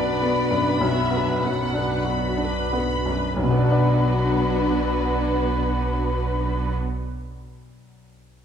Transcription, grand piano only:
0.00 0.78 B1 soft
0.00 0.51 F#2 soft
0.00 0.22 B3 soft
0.00 1.73 D4 soft
0.00 0.10 F#4 soft
0.22 0.70 B3 soft
0.51 1.00 F#2 soft
0.81 3.35 B1 soft
1.11 1.62 B3 soft
1.42 1.93 F#2 soft
1.73 2.26 D4 soft
2.04 2.59 F#4 soft
2.37 2.93 D4 soft
2.73 3.26 B3 soft
3.06 3.39 F#2 soft
3.36 6.71 B1 soft
3.43 6.78 B2 soft
3.50 6.85 B3 soft
3.58 6.92 D4 soft
3.64 6.99 F#4 soft
3.72 7.07 D5 soft

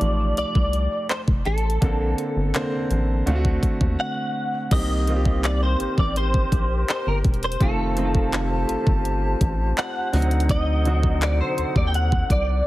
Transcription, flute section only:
4.72 7.58 C4 medium
4.72 7.58 G4 medium
4.72 7.58 A#4 medium
4.72 7.58 C5 medium
7.60 10.11 F4 medium
7.60 10.11 G4 medium
7.60 12.66 C5 medium
7.60 10.11 A5 medium
10.13 12.66 D#4 medium
10.13 12.66 A4 medium
10.13 12.66 F#5 medium

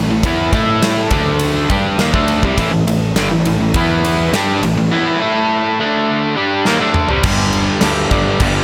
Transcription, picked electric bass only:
0.08 0.22 A1 medium
0.23 0.51 E2 medium
0.53 1.07 A2 loud
1.11 1.66 D2 medium
1.70 1.97 G2 medium
1.98 2.12 D#2 loud
2.13 2.41 D2 medium
2.43 2.57 C2 medium
2.57 2.70 A1 medium
2.71 2.85 A1 medium
2.86 3.13 A1 medium
3.15 3.29 G1 loud
3.30 3.44 A1 medium
3.44 3.58 A1 medium
3.58 3.73 A1 medium
3.74 4.29 E2 loud
4.32 4.59 G2 medium
4.61 4.75 A1 medium
4.76 4.90 A1 medium
7.24 7.67 G1 medium
7.82 8.04 D2 loud
8.11 8.33 G1 medium
8.40 8.62 G1 loud

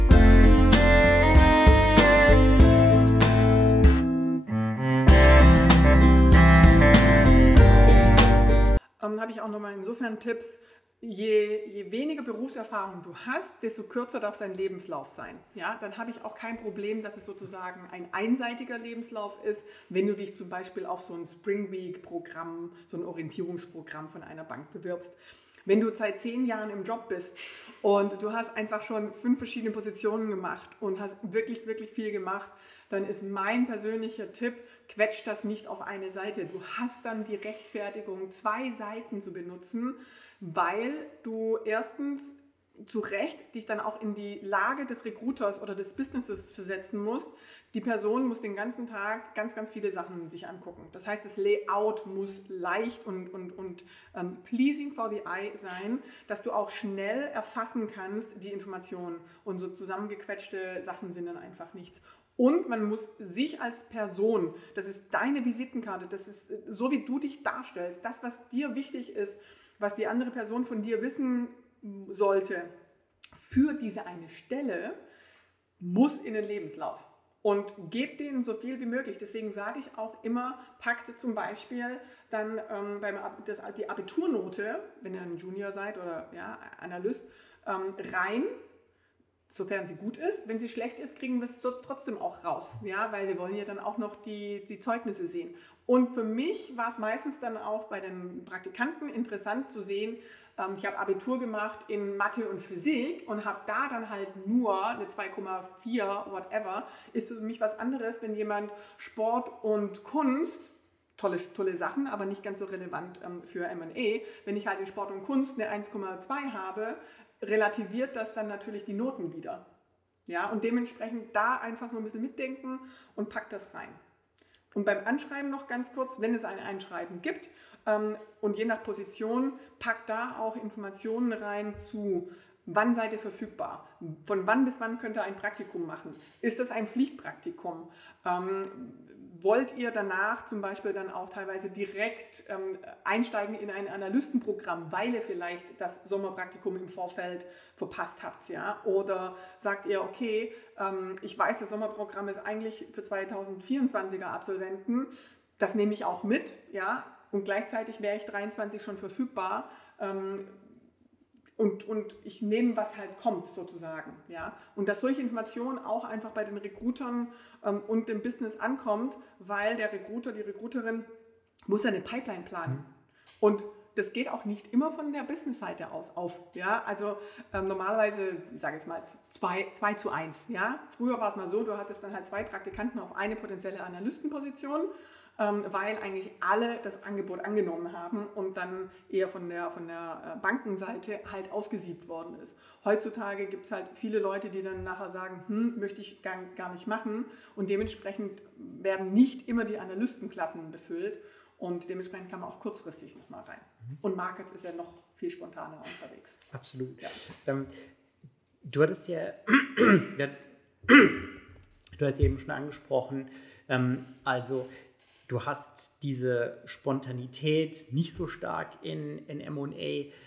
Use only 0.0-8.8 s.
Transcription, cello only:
0.13 0.46 A3 medium
0.44 0.76 C4 medium
0.74 1.24 D4 loud
1.22 1.36 D#4 medium
1.37 2.01 D#4 loud
2.00 2.33 D4 loud
2.32 2.92 C4 medium
4.48 4.76 A2 medium
4.79 5.07 C3 medium
5.10 5.43 D3 loud
5.42 5.68 E3 loud
5.66 5.77 F3 medium
5.75 5.86 E3 medium
5.84 5.95 D3 loud
5.94 6.02 E3 medium
6.34 6.83 E3 loud
6.81 7.27 D3 loud
7.26 7.59 C3 loud
7.58 8.77 A#2 loud

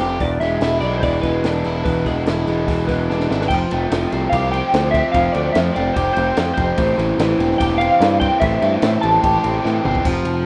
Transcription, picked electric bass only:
0.00 0.19 F1 medium
0.21 0.40 E1 medium
0.41 0.60 E1 medium
0.61 0.80 E1 medium
0.82 1.01 B1 medium
1.04 1.22 E1 medium
1.23 1.42 E1 medium
1.44 1.63 E1 medium
1.66 1.84 E1 medium
1.86 2.04 E1 medium
2.07 2.25 E1 medium
2.28 2.46 E1 medium
2.48 2.66 E1 medium
2.68 2.87 E1 medium
2.89 3.08 E1 medium
3.10 3.29 E1 medium
3.30 3.49 G#1 medium
3.51 3.65 F1 medium
3.72 3.86 F1 medium
3.92 4.06 F1 medium
4.13 4.26 C2 medium
4.33 4.61 C2 medium
4.74 5.02 D2 medium
5.15 5.29 F1 medium
5.35 5.49 D2 medium
5.56 5.70 F2 medium
5.77 5.90 F1 medium
5.97 6.11 F1 medium
6.17 6.31 F1 medium
6.38 6.52 F2 medium
6.58 6.72 F1 medium
6.79 6.93 A1 medium
6.98 7.12 A1 medium
7.18 7.33 A1 medium
7.39 7.53 E1 medium
7.61 7.88 E1 medium
8.00 8.29 G2 medium
8.42 8.56 A1 loud
8.62 8.76 G2 medium
8.82 8.97 A2 medium
9.04 9.18 A1 medium
9.24 9.38 A1 medium
9.45 9.58 A1 medium
9.65 9.79 A2 medium
9.85 9.99 G1 medium
10.05 10.24 F1 medium
10.25 10.44 F1 medium

